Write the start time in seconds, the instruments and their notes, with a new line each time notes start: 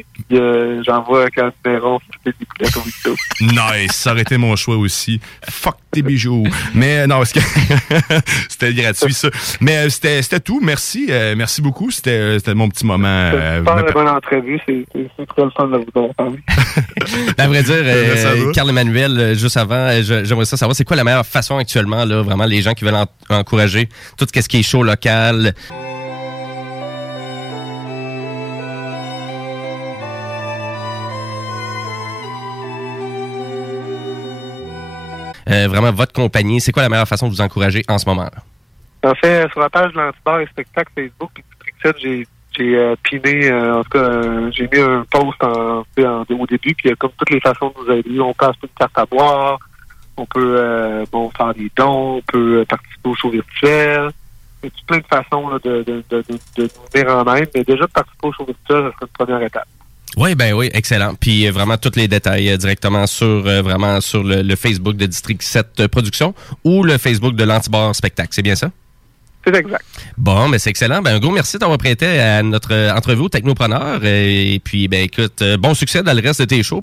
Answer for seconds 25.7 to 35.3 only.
25.71 cello C3, violin G4 A5, viola C5
26.07 violin E4 G5
26.44 violin G4
26.80 violin E4 F#5, viola D5
27.14 violin G4, viola C5
27.49 violin E4, viola A4
27.86 violin G4 E5, viola G4
28.20 violin E4, viola A4
28.56 violin G4, viola B4
28.91 violin E4 F#5, viola C5
29.28 violin G4 G5
29.64 violin E4
30.00 cello A2, violin F#4 A5, viola D5
30.38 violin E4
30.74 violin F#4 B5
31.11 violin E4 C6, viola C5
31.47 violin F#4, viola B4
31.84 violin E4, viola A4
32.23 cello B2, violin G4 B5, viola G4
32.62 violin E4 A5
33.00 violin G4 G5
33.40 violin C4 F#5
33.81 violin D#4 F#5
34.24 violin C4
34.67 cello E2, violin G4 F#5, viola B4
35.13 violin E4